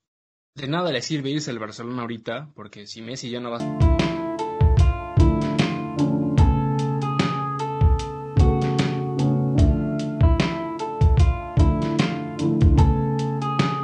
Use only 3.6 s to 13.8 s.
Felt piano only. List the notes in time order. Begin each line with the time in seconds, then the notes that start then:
Already playing: D3 F3 A3 E5
5.17 D3 F3 A3 E4
5.96 D3 F3 A3 C#4
6.38 B2 A3 B3 G#5
6.44 C#3
8.36 C#3 A3 B3 G#4
8.46 A4
9.16 C#3 A3 B3 C#4
9.55 D3 E3 A3 E5
9.62 F3
11.57 D3 F3 A3 E4
12.38 D3 F3 A3 E4
12.75 C#3 A3 B3 G#5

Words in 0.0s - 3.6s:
de nada le sirve irse al Barcelona ahorita, porque si Messi ya no va a